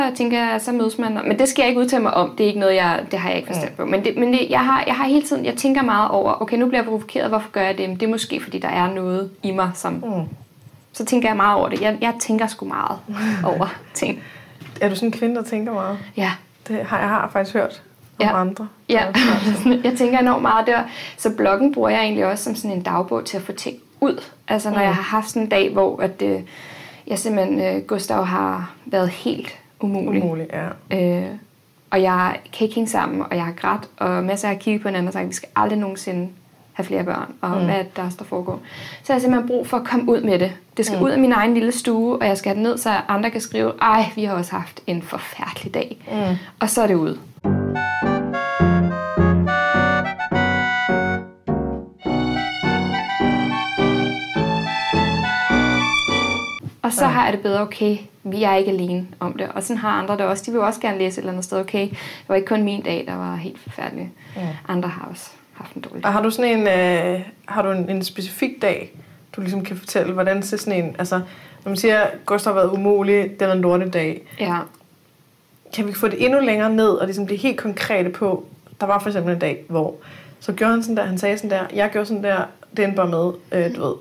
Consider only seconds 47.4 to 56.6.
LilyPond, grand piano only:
\new Staff \with { instrumentName = "Grand piano" } { \clef bass \time 4/4 \key b \minor \tempo 4 = 104 <g,, g, d g b g'>8 r8 <d, d g b g'>8 r8 <eis, cis eis gis eis'>8 r8 <eis, cis eis gis eis'>8 r8 | <fis, d fis b fis'>8 r8 <fis, d fis b fis'>8 r8 <fis, cis fis ais fis'>8 r8 <cis, cis fis ais fis'>8 r8 | <b,, b, d fis b fis'>8 r8 <fis,, fis, d fis b fis'>8 r8 <b,, b, d g b g'>8 r8 <b,, b, d g b g'>8 r8 | <a,, a, e a cis' a'>8 r8 <e,, e, e a cis' a'>8 r8 <b,, b, fis b d' a'>8 r8 <fis,, fis, fis b d' a'>8 r8 | }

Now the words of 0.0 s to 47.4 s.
tænker jeg, så mødes man, men det skal jeg ikke udtale mig om, det er ikke noget, jeg, det har jeg ikke forstand på. Men, det, men det, jeg, har, jeg har hele tiden, jeg tænker meget over, okay, nu bliver jeg provokeret, hvorfor gør jeg det? Men det er måske, fordi der er noget i mig, som, Mm. så tænker jeg meget over det. Jeg, jeg tænker sgu meget over ting. Er du sådan en kvinde, der tænker meget? Ja. Det har jeg har faktisk hørt om Ja. andre. Ja, jeg tænker enormt meget der. Så bloggen bruger jeg egentlig også som sådan en dagbog til at få ting ud. Altså når Mm. jeg har haft sådan en dag, hvor at, øh, jeg simpelthen, øh, Gustav har været helt umulig. Umuligt, ja. Øh, og jeg kan ikke hænge sammen, og jeg har grædt, og masser har kigget på hinanden og sagt, at vi skal aldrig nogensinde have flere børn, og mm. hvad er der, der foregår. Så jeg har simpelthen brug for at komme ud med det. Det skal mm. ud af min egen lille stue, og jeg skal have det ned, så andre kan skrive, ej, vi har også haft en forfærdelig dag. Mm. Og så er det ud.